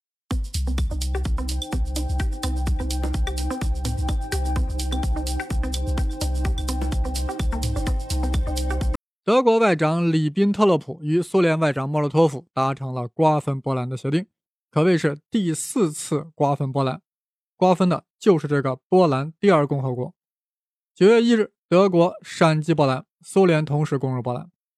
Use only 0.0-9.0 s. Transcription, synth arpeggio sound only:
0.31 0.36 C4 loud
0.67 0.70 C4 medium
0.91 0.95 D#4 medium
1.15 1.17 G4 loud
1.38 1.43 C4 loud
1.73 1.76 C4 medium
1.96 2.02 D#4 medium
2.20 2.22 G4 loud
2.43 2.49 C4 loud
2.80 2.83 C4 medium
3.03 3.08 D#4 medium
3.27 3.29 G4 loud
3.51 3.55 C4 loud
3.85 3.89 C4 medium
4.09 4.14 D#4 medium
4.32 4.34 G4 loud
4.56 4.61 C4 loud
4.92 4.95 C4 medium
5.16 5.21 D#4 medium
5.40 5.42 G4 loud
5.63 5.68 C4 loud
5.98 6.01 C4 medium
6.21 6.27 D#4 medium
6.45 6.47 G4 medium
6.69 6.74 C4 loud
7.05 7.08 C4 medium
7.29 7.32 G4 medium
7.52 7.55 A#3 loud
7.76 7.78 D4 medium
7.87 7.92 C4 loud
8.23 8.26 C4 medium
8.47 8.51 D#4 medium
8.70 8.72 G4 loud

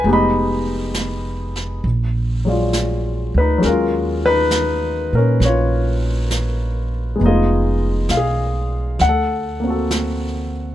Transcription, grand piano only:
0.06 1.84 G#3 medium
0.06 1.84 B3 medium
0.06 1.85 D#4 medium
0.06 1.85 G4 medium
0.13 1.84 D#5 medium
0.13 1.84 B5 medium
2.45 3.56 F#3 soft
2.45 3.60 G#3 soft
2.45 3.64 D5 soft
2.49 3.64 F4 medium
3.38 3.63 D#4 medium
3.38 3.62 B4 medium
3.58 7.18 F#3 medium
3.58 7.14 G#3 medium
3.65 5.16 C#4 soft
3.65 5.45 F4 medium
3.65 4.27 A#4 medium
4.26 5.11 D#4 medium
4.26 5.10 B4 loud
5.15 5.41 C#4 medium
5.15 5.43 A#4 medium
5.45 6.91 F4 medium
5.45 6.90 C#5 medium
7.16 8.98 G#3 medium
7.16 9.00 B3 soft
7.23 9.02 D#4 soft
7.23 9.03 F4 medium
7.23 8.15 D#5 medium
7.28 8.09 G#4 medium
8.11 8.97 F5 medium
8.17 9.00 G#4 medium
9.01 10.50 F#5 medium
9.09 9.69 A4 medium
9.60 10.75 A#3 soft
9.64 10.75 C4 soft
9.64 10.75 F#4 soft
9.70 10.75 A4 soft

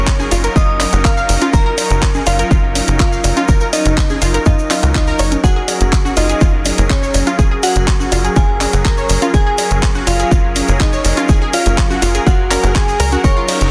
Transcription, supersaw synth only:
0.00 5.40 F#3 medium
0.00 5.40 C#4 medium
0.00 5.40 D#4 medium
0.00 5.40 A#4 medium
5.44 13.20 G#4 medium

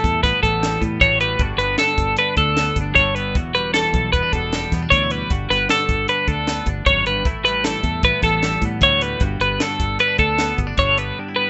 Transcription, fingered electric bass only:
0.04 0.21 E2 medium
0.24 0.32 A1 medium
0.43 0.76 A1 medium
0.81 0.98 A2 medium
1.01 1.34 A1 medium
1.39 1.56 G1 medium
1.57 1.75 G1 medium
1.98 2.15 G1 medium
2.37 2.70 D2 medium
2.76 2.93 G1 medium
2.96 3.35 G1 medium
3.35 3.85 E1 medium
3.93 4.10 B1 medium
4.13 4.22 E1 medium
4.33 4.66 E1 medium
4.72 4.88 E2 medium
4.91 5.24 D2 medium
5.31 5.47 G1 medium
5.50 5.67 G1 medium
5.89 6.05 G1 medium
6.27 6.61 D2 medium
6.66 6.83 G1 medium
6.86 7.25 G#1 medium
7.25 7.75 A1 medium
7.83 8.00 E2 medium
8.03 8.12 A1 medium
8.23 8.56 A1 medium
8.61 8.79 A2 medium
8.81 9.14 D2 medium
9.21 9.37 G1 medium
9.40 9.57 G1 medium
9.80 9.97 G1 medium
10.19 10.52 D2 medium
10.58 10.75 G1 medium
10.77 11.11 G1 medium

